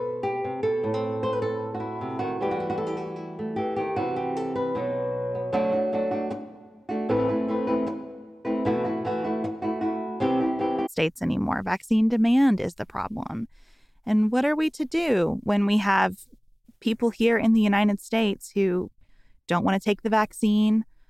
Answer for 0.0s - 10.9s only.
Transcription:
Already playing: B2 A4
0.23 G4
0.44 C3
0.63 B2 A4
0.83 A2 A3
0.94 C4
1.23 C5
1.33 B4
1.42 A4
1.74 F#4
1.80 E4
2.01 C3
2.19 D#3 F#4
2.41 E3 G3 A3 G4
2.51 F#4
2.60 E4
2.70 F#4
2.78 A4
2.87 G4
2.97 F#4
3.16 E4
3.39 A3
3.56 E3 G4
3.76 D#3 G4
3.96 C3 E3 C4 E4 F#4
4.16 G4
4.36 A4
4.55 B4
4.75 B2 F#3 B3 D#4
5.35 B3
5.53 D3 F#3 A3 D4 F#4
5.72 A3 D4 F#4
5.92 F#3 A3 D4 F#4
6.11 A3 D4 F#4
6.31 muted nylon-string guitar stroke
6.89 A3 D4 F#4
7.09 A2 E3 A3 C4 E4 B4
7.29 A3 C4 E4 B4
7.48 A3 C4 E4 B4
7.67 A3 C4 E4 B4
7.87 muted nylon-string guitar stroke
8.45 A3 C4 E4 B4
8.65 B2 E3 A3 E4 F#4
8.85 A3 E4 F#4
9.05 E3 A3 E4 F#4
9.24 A3 E4 F#4
9.44 muted nylon-string guitar stroke
9.62 A3 E4 F#4
9.81 A3 E4 F#4
10.20 C3 E3 C4 E4 G4
10.40 C4 E4 G4
10.59 E3 C4 E4 G4
10.78 C4 E4 G4

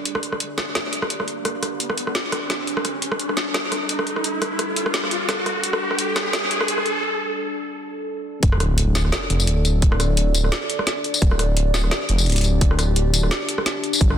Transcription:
Already playing: D4 D5, riser
0.05 G4, closed hi-hat
0.15 cross-stick
0.23 closed hi-hat
0.32 cross-stick
0.40 closed hi-hat
0.58 cross-stick, snare, closed hi-hat
0.75 cross-stick, snare, closed hi-hat
0.93 closed hi-hat
1.02 cross-stick
1.10 closed hi-hat
1.20 cross-stick
1.28 closed hi-hat
1.45 cross-stick, closed hi-hat
1.63 cross-stick, closed hi-hat
1.80 closed hi-hat
1.90 cross-stick
1.98 closed hi-hat
2.07 cross-stick
2.15 snare, closed hi-hat
2.32 cross-stick, closed hi-hat
2.50 cross-stick, snare, closed hi-hat
2.67 closed hi-hat
2.77 cross-stick
2.85 G3 A4, cross-stick, closed hi-hat
3.02 closed hi-hat
3.12 cross-stick
3.19 closed hi-hat
3.29 cross-stick
3.37 snare, closed hi-hat
3.54 cross-stick, snare, closed hi-hat
3.72 cross-stick, closed hi-hat
3.89 closed hi-hat
3.99 cross-stick
4.07 closed hi-hat
4.16 cross-stick
4.24 closed hi-hat
4.42 cross-stick, closed hi-hat
4.59 cross-stick, closed hi-hat
4.76 closed hi-hat
4.86 cross-stick
4.94 snare, closed hi-hat
5.04 cross-stick
5.11 closed hi-hat
5.29 cross-stick, snare, closed hi-hat
5.46 cross-stick, closed hi-hat
5.63 closed hi-hat
5.73 cross-stick
5.91 cross-stick
5.99 closed hi-hat
6.16 cross-stick, snare, closed hi-hat
6.33 cross-stick, snare, closed hi-hat
6.51 closed hi-hat
6.61 cross-stick
6.68 closed hi-hat
6.78 cross-stick
6.86 closed hi-hat
8.43 D1 D4 A4 D5, kick, closed hi-hat, sub drop
8.52 cross-stick
8.60 cross-stick, closed hi-hat
8.78 closed hi-hat
8.95 snare, closed hi-hat, tambourine
9.05 cross-stick
9.12 snare, closed hi-hat
9.30 F1, closed hi-hat
9.40 tambourine
9.47 D1, closed hi-hat
9.65 closed hi-hat, tambourine
9.82 D1, kick, closed hi-hat
9.92 cross-stick
10.00 cross-stick, closed hi-hat, tambourine
10.17 closed hi-hat
10.35 closed hi-hat, tambourine
10.44 cross-stick
10.52 snare, closed hi-hat
10.70 closed hi-hat
10.79 cross-stick
10.87 snare, closed hi-hat
11.04 closed hi-hat
11.14 tambourine
11.22 D1 G4, kick, closed hi-hat
11.31 cross-stick
11.39 cross-stick, closed hi-hat
11.57 closed hi-hat
11.74 snare, closed hi-hat, tambourine
11.84 cross-stick
11.91 snare, closed hi-hat
12.09 F1, closed hi-hat
12.18 tambourine
12.26 D1, closed hi-hat
12.30 closed hi-hat
12.32 closed hi-hat
12.36 closed hi-hat
12.38 closed hi-hat
12.41 closed hi-hat
12.44 closed hi-hat, tambourine
12.61 D1, kick, closed hi-hat
12.71 cross-stick
12.79 cross-stick, closed hi-hat, tambourine
12.96 closed hi-hat
13.14 closed hi-hat, tambourine
13.23 cross-stick
13.31 snare, closed hi-hat
13.49 closed hi-hat
13.58 cross-stick
13.66 snare, closed hi-hat
13.84 closed hi-hat
13.93 tambourine
13.95 tambourine
13.98 G1 G3 A4, kick, closed hi-hat, tambourine
14.10 cross-stick

